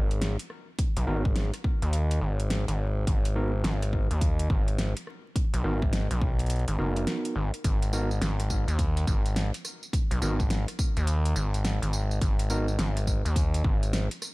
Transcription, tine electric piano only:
1.07 B3 D#4 F#4 A#4
3.36 B3 D#4 F#4 A#4
5.64 B3 D#4 F#4 A#4
6.78 B3 D#4 F#4 A#4
7.93 B3 D#4 F#4 A#4
10.22 B3 D#4 F#4 A#4
12.50 B3 D#4 F#4 A#4

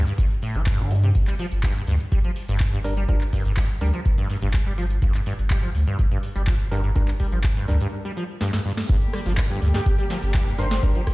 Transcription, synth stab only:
2.84 G3 D4 A#4
3.09 G3 D4 A#4
3.81 G3 D4 A#4
6.71 G3 D4 A#4
6.96 G3 D4 A#4
7.68 G3 D4 A#4
10.59 G3 D4 A#4
10.83 G3 D4 A#4

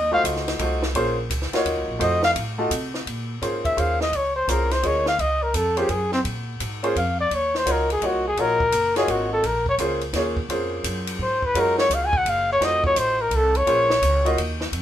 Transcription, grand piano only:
0.11 A3 D#4 F4 F#4 C5
0.59 A3 D#4 F4 F#4 C5
0.95 A#3 C#4 F4 G#4 C5
1.53 A#3 D#4 F4 F#4 C#5
1.99 A3 D#4 F4 F#4 C5
2.58 A3 D#4 F4 F#4 A4
3.42 A#3 C#4 F4 G#4 C5
3.77 A#3 C#4 F4 G#4 C5
4.48 A#3 C#4 F4 G#4 C5
4.82 A#3 C#4 F4 G#4 D#5
5.77 A#3 C#4 F4 G#4 C5
6.83 A#3 C#4 F4 G#4 C5
7.65 A#3 D#4 F4 F#4 C#5
8.02 A#3 D#4 F4 F#4 C#5
8.38 A#3 D#4 F4 F#4 C#5
8.95 A#3 D#4 F4 F#4 C#5
9.79 A#3 C#4 F4 G#4 C5
10.15 A#3 C#4 F4 G#4 C#5
10.50 A#3 C#4 F4 G#4 C5
11.55 G#3 C#4 F4 F#4 A#4
12.60 A3 D#4 F4 F#4 C5
13.66 A#3 C#4 F4 G#4 C5
14.25 A#3 D#4 F4 F#4 D#5

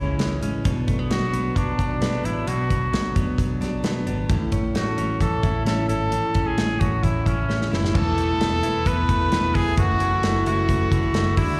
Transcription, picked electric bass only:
Already playing: C#2
0.18 C#2
0.42 A1
0.65 B1
1.10 B1
1.33 B1
1.56 B1
1.79 B1
2.01 B1
2.24 A1
2.46 B1
2.93 B1
3.16 B1
3.38 B1
3.60 B1
3.83 B1
4.07 G#1
4.29 A1
4.75 A1
4.98 A1
5.20 A1
5.43 A1
5.66 A1
5.89 G#1
6.12 A1
6.58 A1
6.81 A1
7.04 A1
7.26 A1
7.50 A1
7.72 F#1
7.95 E1
8.42 E1
8.64 E1
8.86 E1
9.09 E1
9.33 E1
9.55 E1
9.78 F#1
10.23 F#1
10.47 F#1
10.69 F#1
10.92 F#1
11.14 F#1
11.37 D2

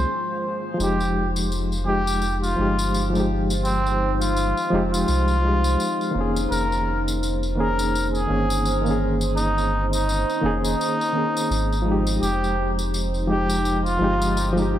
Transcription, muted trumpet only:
Already playing: C5
0.81 G4
1.87 G4
2.43 F4
3.65 C4
4.21 F4
4.93 F4
6.51 A#4
7.58 A#4
8.14 G#4
9.36 D#4
9.93 D#4
10.64 D#4
12.22 G4
13.30 G4
13.86 F4

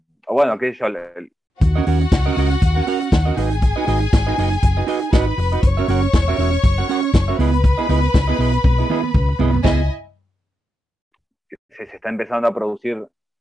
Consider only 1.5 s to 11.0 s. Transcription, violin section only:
1.61 F#4 F#5
3.37 G#4 G#5
5.12 B4 B5
5.63 C#5 C#6
7.38 B4 B5
9.64 E4 D#5 G#5

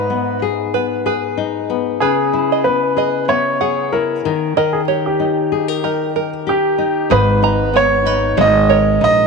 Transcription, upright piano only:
Already playing: B4
2.00 G#4
2.64 B4
3.29 C#5
3.93 A#4
4.57 A#4
4.73 G#4
5.06 G4
6.49 G4
7.12 B4
7.76 C#5
8.41 D#5
9.04 D#5

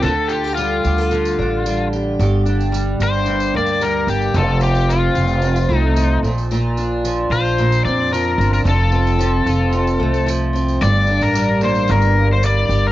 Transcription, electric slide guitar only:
0.02 A4
0.28 G4
0.55 F4
3.03 C5
3.57 D5
3.82 A#4
4.09 G4
4.36 A4
4.63 G4
4.89 F4
5.77 D#4
7.32 C5
7.85 D5
8.13 A#4
8.54 A#4
8.69 A4
10.83 D5
11.23 A#4
11.65 C5
11.91 A#4
12.33 C5
12.46 D5
12.87 A#4

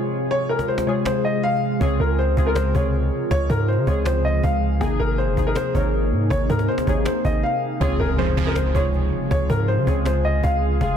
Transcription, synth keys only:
Already playing: C3 G#3 F4 G#4
0.86 C3 G#3 F4 G#4
1.80 C#3 C4 F4 G#4
2.36 C#3 C4 F4 G#4
2.45 C#3 C4 F4 A#4
2.73 C3 C#3 F4 G#4
3.86 C#3 C4 F4 G#4
4.80 C3 A#3 D#4 G#4
5.36 C3 A#3 D#4 G#4
5.45 C3 A#3 D#4 G#4
5.73 C3 A#3 D#4 A#4
6.86 C3 A#3 D#4 G#4
7.80 C#3 C4 F4 G#4
8.36 C#3 C4 F4 G#4
8.45 C#3 C4 F4 G#4
8.73 C3 C#3 F4 G#4
9.86 C#3 C4 F4 G#4
10.80 C3 G#3 F4 G#4

